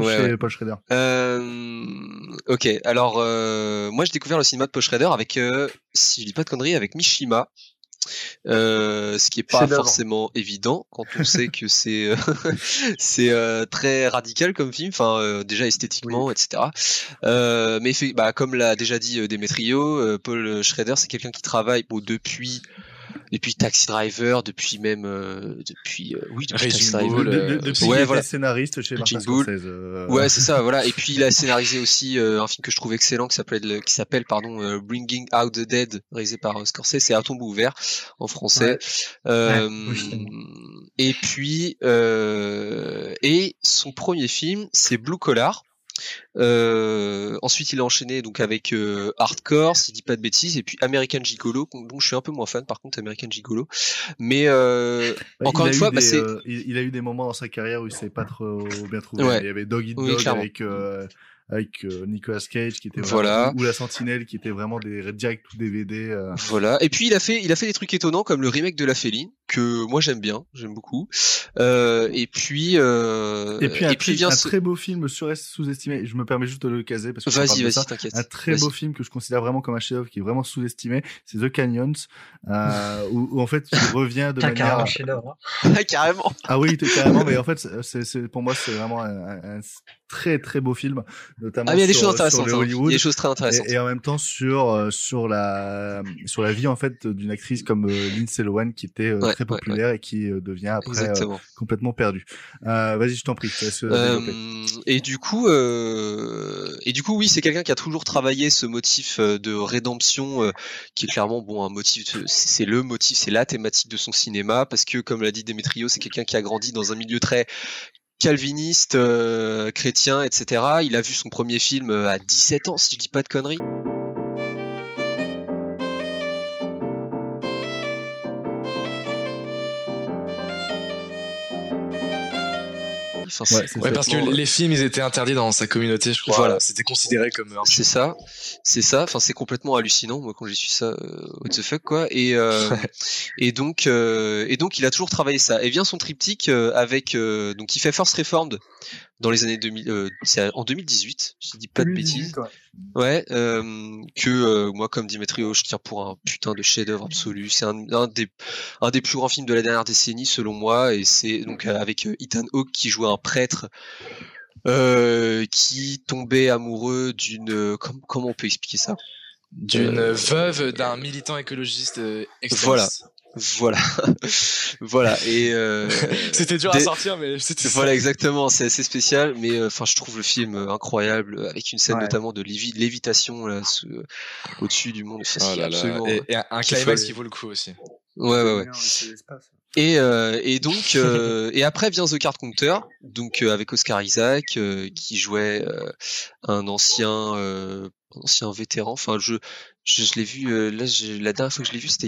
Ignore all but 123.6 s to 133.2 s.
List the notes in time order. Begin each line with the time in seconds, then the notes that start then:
Already playing: C3 G3 A#3 D4 E4 A4
123.84 C3 G3 A#3 D4 E4 A4
124.15 C3 G3 A#3 D4 E4 A4
124.37 D5
124.57 G4
124.77 A#4
124.97 C3 G3 A#3 D4 E4 A4 D5
125.16 F2 G3 C4 D4 D#4 A4 D#5
125.47 F2 G3 C4 D4 D#4 A4
125.78 F2 G3 C4 D4 D#4 A4 C5
126.00 D#5
126.21 D5
126.60 F2 G3 C4 D4 D#4 A4
126.80 C3 G3 A#3 D4 E4 A4
127.11 C3 G3 A#3 D4 E4 A4
127.42 C3 G3 A#3 D4 E4 A4 C5
127.63 E5
127.83 D5
128.23 C3 G3 A#3 D4 E4 C5
128.43 C3 G3 A#3 D4 E4 A4
128.64 C5
128.74 C3 G3 A#3 D4 E4 A4
128.85 E5
129.05 C3 G3 A#3 D4 E4 A4 D5
129.26 C5
129.45 D5
129.86 C3 G3 A#3 D4 E4 G4
130.07 F2 G3 C4 D4 D#4 A4
130.28 D5
130.37 F2 G3 C4 D4 D#4 C5
130.49 F5
130.68 F2 G3 C4 D4 D#4 A4 D#5
130.90 D5
131.10 D#5
131.50 F2 G3 C4 D4 D#4 F4
131.70 F2 G3 C4 D4 D#4 A4
131.92 D#5
132.00 F2 G3 C4 D4 D#4 A4
132.12 G5
132.31 F2 G3 C4 D4 D#4 C5 F5
132.53 D#5
132.74 D#5
133.13 F2 G3 C4 D4 D#4 A4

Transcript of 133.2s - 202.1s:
Enfin, Ouais, parce que les films, ils étaient interdits dans sa communauté, je crois. Voilà. C'était considéré comme un C'est ça, c'est ça. Enfin, c'est complètement hallucinant. Moi, quand j'ai su ça, euh, what the fuck, quoi. Et euh, et donc euh, et donc, il a toujours travaillé ça. Et vient son triptyque euh, avec donc il fait First Reformed dans les années 2000. Euh, c'est en 2018. Si je dis pas de 2018, bêtises. ouais. Ouais. euh, que euh, moi, comme Dimitrio, je tiens pour un putain de chef-d'œuvre absolu. C'est un, un des un des plus grands films de la dernière décennie, selon moi. Et c'est donc euh, avec euh, Ethan Hawke qui jouait un prêtre euh, qui tombait amoureux d'une euh, com- comment on peut expliquer ça? D'une Euh, veuve d'un militant écologiste Voilà. Voilà voilà et euh, C'était dur des- à sortir, mais c'était voilà exactement c'est assez spécial mais euh, enfin je trouve le film euh, incroyable euh, avec une scène Ouais. notamment de lévi- lévitation là sous- au-dessus du monde Oh là. Et, et un, climax qui vaut le coup aussi. ouais ouais ouais. Et, euh, et donc euh, et après vient The Card Counter donc euh, avec Oscar Isaac euh, qui jouait euh, un ancien euh, un ancien vétéran enfin je je, je l'ai vu euh, là j'ai- la dernière fois que je l'ai vu c'était